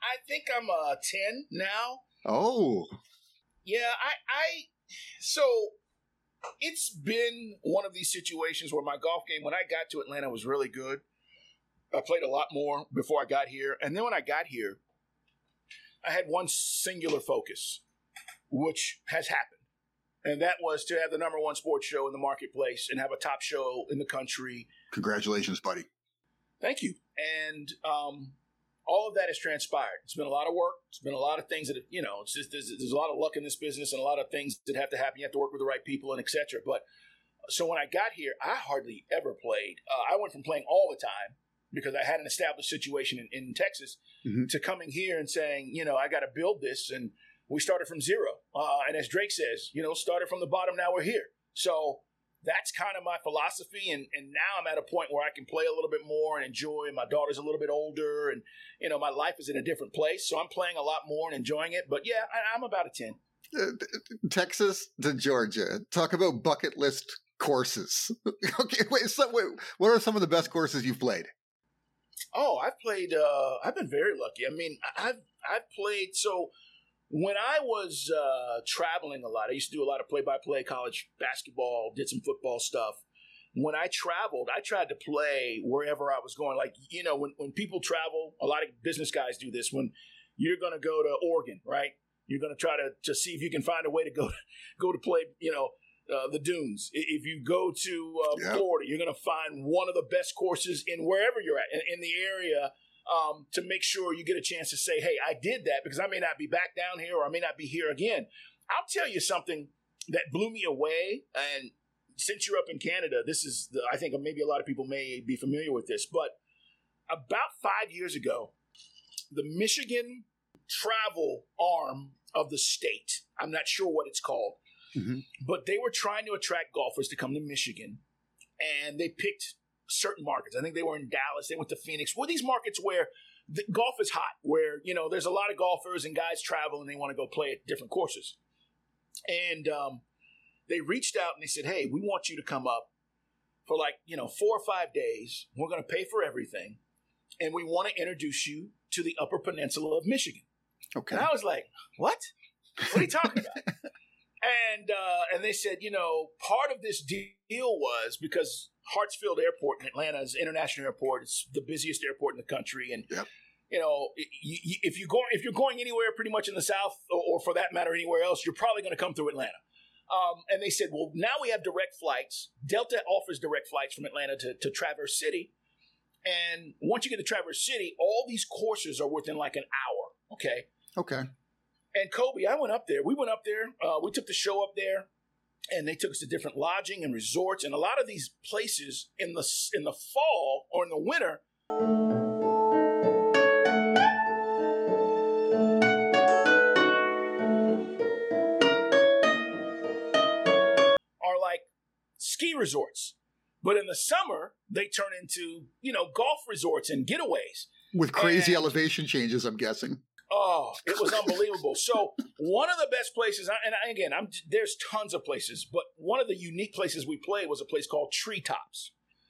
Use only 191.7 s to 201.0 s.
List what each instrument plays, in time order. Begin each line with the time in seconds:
Already playing: steel-string acoustic guitar D#4 A4
191.79 steel-string acoustic guitar A3
192.10 steel-string acoustic guitar B2
192.42 steel-string acoustic guitar A4
192.72 steel-string acoustic guitar D#4
193.02 steel-string acoustic guitar F#3 A4
193.34 resonator guitar played with a steel bar C#5
193.65 steel-string acoustic guitar A3, resonator guitar played with a steel bar F#5
193.94 steel-string acoustic guitar B2, resonator guitar played with a steel bar A5
194.26 steel-string acoustic guitar A4
194.58 steel-string acoustic guitar D#4
194.87 steel-string acoustic guitar F#3 A4
195.51 steel-string acoustic guitar A3
195.80 steel-string acoustic guitar B2, resonator guitar played with a steel bar F#5
196.12 steel-string acoustic guitar F#4, resonator guitar played with a steel bar C#5
196.28 steel-string acoustic guitar A4
196.44 steel-string acoustic guitar D#4, resonator guitar played with a steel bar B4
196.75 steel-string acoustic guitar F#3 D#4, resonator guitar played with a steel bar F#4
197.39 steel-string acoustic guitar A3
197.68 steel-string acoustic guitar F#2
197.99 steel-string acoustic guitar A#4
198.31 steel-string acoustic guitar E4
198.60 steel-string acoustic guitar F#3 E4, resonator guitar played with a steel bar A#4
198.92 resonator guitar played with a steel bar C#5
199.22 steel-string acoustic guitar A#3, resonator guitar played with a steel bar D#5
199.52 steel-string acoustic guitar F#2
199.84 steel-string acoustic guitar A#4
200.14 steel-string acoustic guitar E4, resonator guitar played with a steel bar D#5
200.45 steel-string acoustic guitar F#3 A#4, resonator guitar played with a steel bar C#5
200.77 resonator guitar played with a steel bar C#5